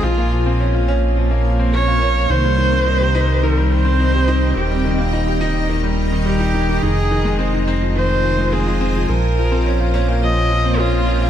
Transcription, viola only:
X:1
M:4/4
L:1/8
Q:1/4=106
K:Bbdor
V:1 name="Viola"
F2 z4 d2 | c4 B c3 | G3 z3 G2 | A3 z c2 A2 |
B3 z e2 F2 |]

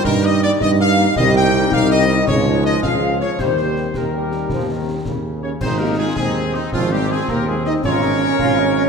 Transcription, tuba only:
X:1
M:6/8
L:1/8
Q:3/8=108
K:Eb
V:1 name="Tuba" clef=bass
G,,3 G,,3 | [K:Ab] C,,3 C,,3 | D,,3 D,,3 | E,,3 E,,3 |
E,,3 E,,3 | A,,,3 E,,3 | A,,,3 E,,3 | A,,,3 A,,,3 |]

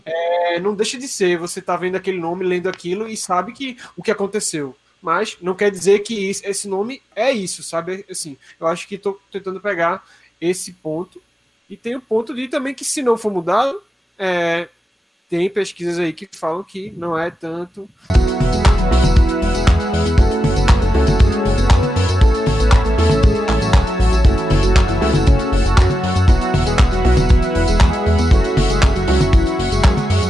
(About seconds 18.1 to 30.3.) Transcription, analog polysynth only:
X:1
M:4/4
L:1/16
Q:1/4=118
K:F#m
V:1 name="Analog polysynth"
[F,F]2 z [G,G]2 [F,F]2 z [E,E]2 z [G,G]4 z | [A,A]2 z [B,B]2 [A,A]2 z [G,G]2 z [B,B]4 z | [A,A]2 z [B,B]2 [A,A]2 z [G,G]2 z [F,F]4 z | [E,E]2 z [F,F]2 [E,E]2 z [C,C]2 z [F,F]4 z |
[F,F]2 z [G,G]2 [F,F]2 z [E,E]2 z [G,G]4 z | [F,F]2 z [G,G]2 [F,F]2 z [E,E]2 z [G,G]4 z |]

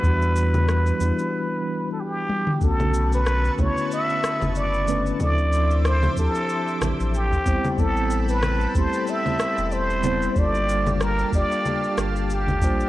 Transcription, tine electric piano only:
X:1
M:4/4
L:1/8
Q:"Swing 16ths" 1/4=93
K:Edor
V:1 name="Tine electric piano"
[E,G,B,DF]3 [E,G,B,DE] z4 | [K:Bphr] [D,A,B,^CF]3 [D,A,B,CE]4 [D,A,B,CB] | [=F,CDEA]3 [F,CDEG]4 [G,B,CEc] | [G,B,CEA]3 [G,A,CEG]4 [G,B,CEc] |
[G,_B,D=FA]3 [G,B,DFG]4 [G,B,DFc] |]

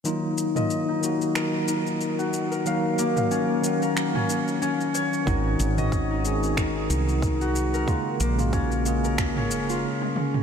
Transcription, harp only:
X:1
M:4/4
L:1/16
Q:"Swing 16ths" 1/4=92
K:Ebdor
V:1 name="Harp"
E3 e z E3 B2 E3 G z B | z2 B,2 D z2 B z D z2 D z d2 | E3 e z E3 B2 E3 G z B | z2 B,2 D z2 B z D z F z4 |]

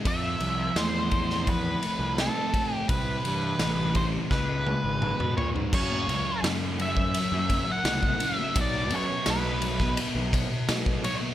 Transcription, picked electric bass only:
X:1
M:4/4
L:1/16
Q:1/4=85
K:F#phr
V:1 name="Picked electric bass" clef=bass
=F,,2 =C,,2 E,,6- E,, C,,2 z3 | =C,,2 G,,2 A,,,4 ^C,,3 ^G,,,2 B,, _B,, ^G,, | F,,2 C,, z F,,4- F,, F,,2 z =C,,2 z2 | B,,,2 F,, z B,,,4- B,,, B,,,2 z B,,2 z2 |]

